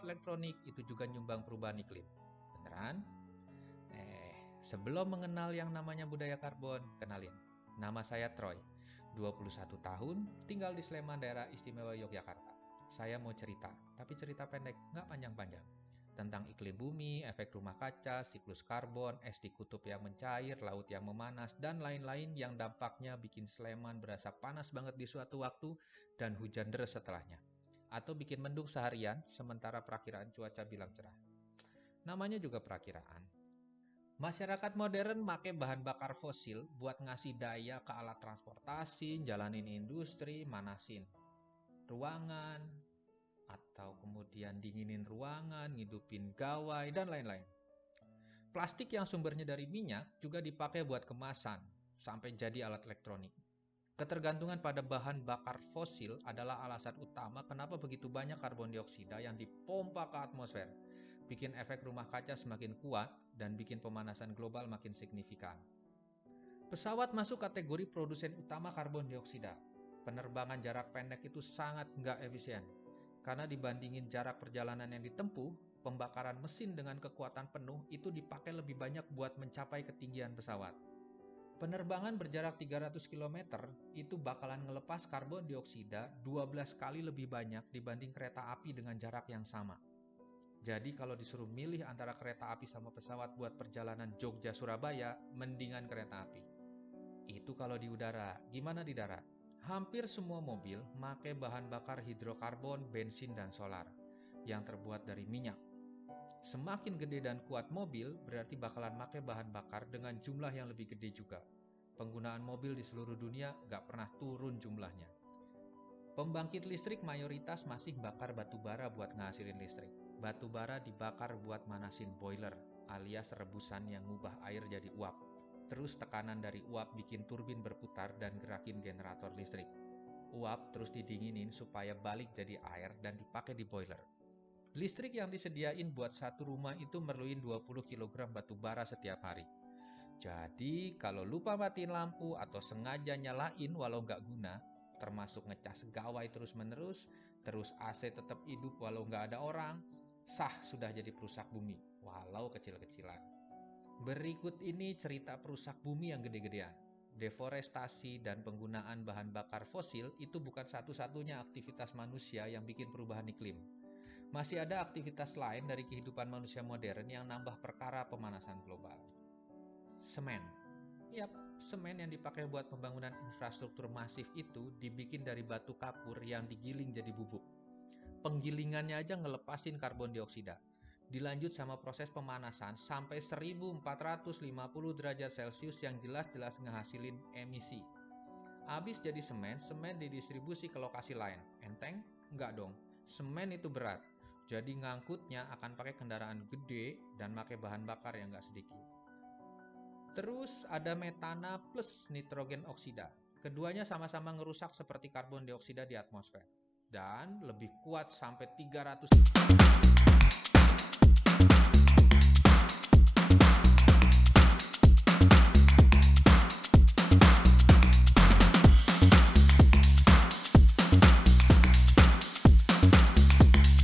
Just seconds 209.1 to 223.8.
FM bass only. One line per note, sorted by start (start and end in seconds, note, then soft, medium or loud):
209.12 209.22 F#1 loud
209.49 209.57 F#2 loud
209.83 210.15 B1 loud
210.21 210.28 F#1 medium
210.55 210.65 B1 medium
211.02 211.12 F#1 loud
211.40 211.47 F#2 loud
211.74 212.05 C#2 loud
212.11 212.41 C#2 loud
212.45 212.55 C#2 medium
212.93 213.03 F#1 loud
213.30 213.38 F#2 loud
213.64 213.96 B1 loud
214.02 214.31 B1 loud
214.36 214.46 B1 medium
214.83 214.93 F#1 loud
215.21 215.28 F#2 loud
215.55 215.86 C#2 loud
215.92 216.22 C#2 loud
216.26 216.36 C#2 medium
216.74 216.84 F#1 loud
217.11 217.19 F#2 loud
217.45 217.77 B1 loud
217.83 218.12 B1 loud
218.17 218.48 F#1 loud
218.64 218.74 F#1 loud
219.02 219.09 F#2 loud
219.36 219.67 C#2 loud
219.73 220.03 C#2 loud
220.07 220.17 C#2 medium
220.55 220.65 F#1 loud
220.92 221.00 F#2 loud
221.26 221.58 B1 loud
221.64 221.93 B1 loud
221.98 222.08 B1 medium
222.45 222.55 F#1 loud
222.83 222.90 F#2 loud
223.17 223.48 C#2 loud
223.54 223.84 C#2 loud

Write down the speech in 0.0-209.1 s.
elektronik itu juga nyumbang perubahan iklim. Beneran? Eh, sebelum mengenal yang namanya budaya karbon, kenalin. Nama saya Troy, 21 tahun, tinggal di Sleman, daerah istimewa Yogyakarta saya mau cerita, tapi cerita pendek, nggak panjang-panjang. Tentang iklim bumi, efek rumah kaca, siklus karbon, es di kutub yang mencair, laut yang memanas, dan lain-lain yang dampaknya bikin Sleman berasa panas banget di suatu waktu dan hujan deras setelahnya. Atau bikin mendung seharian, sementara perakiraan cuaca bilang cerah. Namanya juga perakiraan. Masyarakat modern make bahan bakar fosil buat ngasih daya ke alat transportasi, jalanin industri, manasin ruangan, atau kemudian dinginin ruangan, ngidupin gawai, dan lain-lain. Plastik yang sumbernya dari minyak juga dipakai buat kemasan, sampai jadi alat elektronik. Ketergantungan pada bahan bakar fosil adalah alasan utama kenapa begitu banyak karbon dioksida yang dipompa ke atmosfer, bikin efek rumah kaca semakin kuat dan bikin pemanasan global makin signifikan. Pesawat masuk kategori produsen utama karbon dioksida, penerbangan jarak pendek itu sangat nggak efisien. Karena dibandingin jarak perjalanan yang ditempuh, pembakaran mesin dengan kekuatan penuh itu dipakai lebih banyak buat mencapai ketinggian pesawat. Penerbangan berjarak 300 km itu bakalan ngelepas karbon dioksida 12 kali lebih banyak dibanding kereta api dengan jarak yang sama. Jadi kalau disuruh milih antara kereta api sama pesawat buat perjalanan Jogja-Surabaya, mendingan kereta api. Itu kalau di udara, gimana di darat? Hampir semua mobil make bahan bakar hidrokarbon, bensin, dan solar yang terbuat dari minyak. Semakin gede dan kuat mobil, berarti bakalan make bahan bakar dengan jumlah yang lebih gede juga. Penggunaan mobil di seluruh dunia gak pernah turun jumlahnya. Pembangkit listrik mayoritas masih bakar batu bara buat ngasilin listrik. Batu bara dibakar buat manasin boiler, alias rebusan yang ngubah air jadi uap. Terus tekanan dari uap bikin turbin berputar dan gerakin generator listrik. Uap terus didinginin supaya balik jadi air dan dipakai di boiler. Listrik yang disediain buat satu rumah itu merluin 20 kg batu bara setiap hari. Jadi, kalau lupa matiin lampu atau sengaja nyalain walau nggak guna, termasuk ngecas gawai terus-menerus, terus AC tetap hidup walau nggak ada orang, sah sudah jadi perusak bumi, walau kecil-kecilan. Berikut ini cerita perusak bumi yang gede-gedean. Deforestasi dan penggunaan bahan bakar fosil itu bukan satu-satunya aktivitas manusia yang bikin perubahan iklim. Masih ada aktivitas lain dari kehidupan manusia modern yang nambah perkara pemanasan global. Semen. Yap, semen yang dipakai buat pembangunan infrastruktur masif itu dibikin dari batu kapur yang digiling jadi bubuk. Penggilingannya aja ngelepasin karbon dioksida dilanjut sama proses pemanasan sampai 1450 derajat Celcius yang jelas-jelas ngehasilin emisi. Habis jadi semen, semen didistribusi ke lokasi lain. Enteng? Enggak dong. Semen itu berat. Jadi ngangkutnya akan pakai kendaraan gede dan pakai bahan bakar yang enggak sedikit. Terus ada metana plus nitrogen oksida. Keduanya sama-sama ngerusak seperti karbon dioksida di atmosfer dan lebih kuat sampai 300